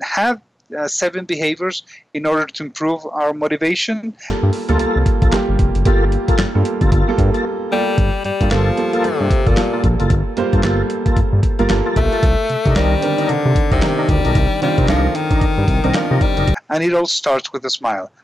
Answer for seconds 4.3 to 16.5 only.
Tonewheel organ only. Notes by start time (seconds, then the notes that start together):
4.68 A#3 F4 A4
4.79 A#3 F4 A4
5.22 A#3 F4 A4
5.85 A#3 F4 A4
6.28 A#3 F4 A4
6.81 A#3 F4 A4
6.91 A#3 F4 A4
7.34 A#3 F4 A4
8.40 A#3 F4 A4
8.51 A#3 F4 A4
8.93 A#3 F4 A4
9.46 A#3 F4 A4
9.73 A#3 F4 A4
9.99 A#3 F4 A4
10.52 A#3 F4 A4
10.63 A#3 F4 A4
11.06 A#3 F4 A4
11.59 A#3 F4 A4
11.86 A#3 F4 A4
12.12 A#3 F4 A4
12.65 D4 D#4 A#4
12.76 D4 D#4 A#4
13.18 D4 D#4 A#4
13.71 D4 D#4 A#4
13.98 D4 D#4 A#4
14.24 D4 D#4 A#4
14.78 D4 D#4 A#4
14.88 D4 D#4 A#4
15.31 D4 D#4 A#4
15.84 D4 D#4 A#4
16.10 D4 D#4 A#4
16.37 D4 D#4 A#4